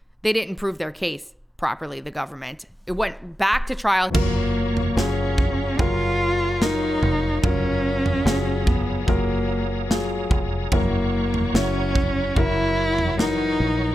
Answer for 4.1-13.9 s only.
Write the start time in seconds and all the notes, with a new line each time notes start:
4.13 F#1 F#3 F4 A#4 C#5 F5 A#5 C#6, kick, floor tom, crash
4.17 A#3
4.77 floor tom
4.96 F#1 F#3 C#4 F4 G#4, snare
5.38 kick, floor tom
5.77 F#1 F#3 F4 A#4, kick, floor tom
6.60 F#3 D#4 F4 A#4, snare
7.02 F1, floor tom
7.43 F#1 F#3 C#4 F4 A#4 D#6, kick, floor tom
8.06 floor tom
8.25 F#1 F#3 F4 G#4, snare
8.67 B3, kick, floor tom
9.07 F#1 F#3 A#3 F4 A#4, kick, floor tom
9.89 F#3 F4 G#4, snare
10.31 F1, kick, floor tom
10.72 F#1 F#3 A#3 E4 A#4 F#5 C#6, kick, floor tom
11.34 floor tom
11.53 F#1 F#3 C#4 E4 C#5, snare
11.95 kick, floor tom
12.36 F#1 F#3 E4 A#4, kick, floor tom
12.98 floor tom
13.17 E3 F#3 D#4 A#4, snare
13.60 A#1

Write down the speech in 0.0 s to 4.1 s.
they didn't prove their case properly. The government it went back to trial.